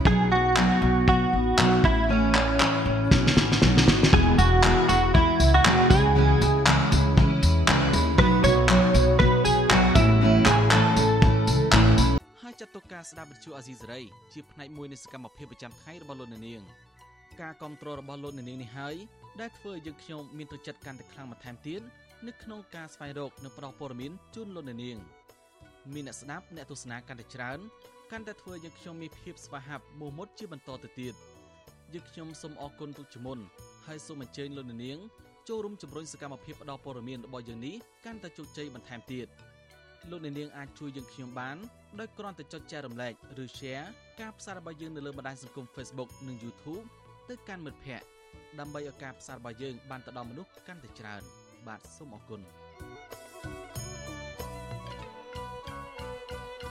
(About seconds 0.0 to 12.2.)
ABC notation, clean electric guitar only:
X:1
M:4/4
L:1/16
Q:"Swing 16ths" 1/4=118
K:E
V:1 name="Clean electric guitar"
G2 F6 F6 E2 | C12- C2 z2 | G2 F4 F2 E3 F3 G2- | G4 z12 |
B2 c6 B2 G2 F2 E2- | E2 G2 A8 z4 |]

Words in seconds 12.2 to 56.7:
ហើយចាត់ទុកការស្ដាប់វិទ្យុអាស៊ីសេរីជាផ្នែកមួយនៃសកម្មភាពប្រចាំថ្ងៃរបស់លោកនាងការគ្រប់គ្រងរបស់លោកនាងនេះហើយដែលធ្វើឲ្យយើងខ្ញុំមានទឹកចិត្តកាន់តែខ្លាំងបន្ថែមទៀតនៅក្នុងការស្វែងរកនិងប្រោសព័ត៌មានជូនលោកនាងមានអ្នកស្ដាប់អ្នកទស្សនាកាន់តែច្រើនកាន់តែធ្វើឲ្យយើងខ្ញុំមានភាពស្វាហាប់មោះមុតជាបន្តទៅទៀតយើងខ្ញុំសូមអរគុណទុកជាមុនហើយសូមអញ្ជើញលោកនាងចូលរួមជំរុញសកម្មភាពផ្តល់ព័ត៌មានរបស់យើងនេះកាន់តែជោគជ័យបន្ថែមទៀតលោកនាងអាចជួយយើងខ្ញុំបាន ដោយគ្រាន់តែចុចចែករំលែកឬ Share ការផ្សាយរបស់យើងនៅលើបណ្ដាញសង្គម Facebook និង YouTube ទៅកាន់មិត្តភ័ក្តិដើម្បីឲ្យការផ្សាយរបស់យើងបានទៅដល់មនុស្សកាន់តែច្រើនបាទសូមអរគុណ